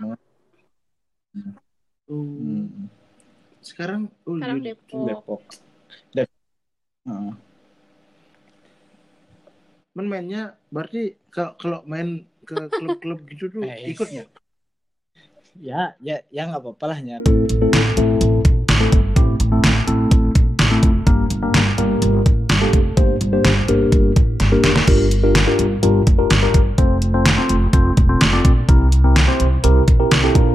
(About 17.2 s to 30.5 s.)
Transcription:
<<
  \new Staff \with { instrumentName = "Tine electric piano" } { \time 4/4 \key g \dorian \tempo 4 = 126 <a c' e' a'>8 r16 <a c' e' a'>8 r16 <a c' e' a'>4 r8. <a c' e' a'>8 r16 | <a c' e' g'>8 r16 <a c' e' a'>8 r16 <a c' e' a'>4 r8. <a c' e' a'>8 r16 | <bes d' g' bes'>8 r16 <bes d' g' bes'>8 r16 <bes d' g' bes'>4 r8. <bes d' g' a'>8 r16 | <bes d' g' c''>8 r16 <bes d' g' c''>8 r16 <bes d' g' bes'>4 r8. <bes d' g' bes'>8 r16 |
<d' f' g' bes'>8 r16 <d' f' g' bes'>16 r16 <d' f' g' bes'>8 r16 <d' f' g' bes'>8 r16 <d' f' g' bes'>16 r16 <d' f' g' bes'>8 r16 | <c' f' a' c''>8 r16 <c' f' a' c''>16 r16 <c' f' a' c''>8 r16 <c' f' a' c''>8 r16 <c' f' a' c''>16 r16 <c' f' a' d''>8 r16 | <c' e' g' bes'>8 r16 <c' e' g' bes'>16 r16 <c' e' g' c''>8 r16 <c' e' g' bes'>8 r16 <c' e' g' bes'>16 r16 <c' e' g' a'>16 <bes d' f' bes'>8 | }
  \new Staff \with { instrumentName = "Upright bass" } { \clef bass \time 4/4 \key g \dorian a,,8 a,,8 a,,8 a,,8 a,,8 bes,,8 a,,8 g,,8 | a,,8 a,,8 a,,8 a,,8 a,,8 bes,,8 a,,8 f,,8 | g,,8 g,,8 g,,8 g,,8 g,,8 a,,8 g,,8 f,,8 | g,,8 g,,8 g,,8 g,,8 g,,8 a,,8 g,,8 f,,8 |
g,,4~ g,,16 r16 g,,8 g,,8 f,,8 g,,8 g,,8 | f,,4~ f,,16 r16 f,,8 f,,8 e,,8 f,,8 bes,,8 | c,4~ c,16 r16 c,8 c,8 bes,,8 c,8 bes,,8 | }
  \new DrumStaff \with { instrumentName = "Drums" } \drummode { \time 4/4 <hh bd>8 hh8 <hh sn>8 hh8 hh8 <hh bd>8 <hh sn>8 <hh bd>8 | <hh bd>8 hh8 <hh sn>8 hh8 <hh bd>8 <hh bd>8 <hh sn>8 <hh bd>8 | <hh bd>8 hh8 <hh sn>8 hh8 hh8 <hh bd>8 <hh sn>8 <hh bd>8 | <hh bd>8 hh8 <hh sn>8 hh8 <hh bd>8 <hh bd>8 <hh sn>8 <hh sn>16 sn16 |
<cymc hh bd>8 hh8 <hh sn>8 hh8 hh8 <hh bd>8 <hh sn>8 <hh bd>8 | <hh bd>8 hh8 <hh sn>8 hh8 <hh bd>8 <hh bd>8 <hh sn>8 <hh bd>8 | <hh bd>8 hh8 <hh sn>8 hh8 hh8 <hh bd>8 <hh sn>8 <hh bd>8 | }
>>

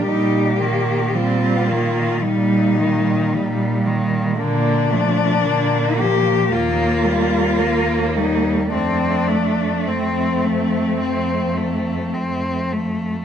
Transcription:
<<
  \new Staff \with { instrumentName = "Cello" } { \time 4/4 \key ees \lydian \tempo 4 = 55 g'4 f'4 ees'4. r8 | d'4. g'8 f'4. ees'8 | d'4 c'2 r4 | }
  \new Staff \with { instrumentName = "Cello" } { \time 4/4 \key ees \lydian ees'8 bes8 c'8 bes8 g4 g4 | bes8 a8 bes4 bes2 | a2.~ a8 r8 | }
  \new Staff \with { instrumentName = "Cello" } { \clef bass \time 4/4 \key ees \lydian g8 ees8 g8 ees8 g8 ees8 g8 ees8 | d8 f8 d8 f8 bes8 g8 bes8 g8 | c'8 a8 c'8 a8 c'8 a8 c'8 a8 | }
  \new Staff \with { instrumentName = "Cello" } { \clef bass \time 4/4 \key ees \lydian bes,4 bes,4 bes,4 bes,4 | bes,4 bes,4 ees,4 ees,4 | f,4 f,4 f,4 f,4 | }
>>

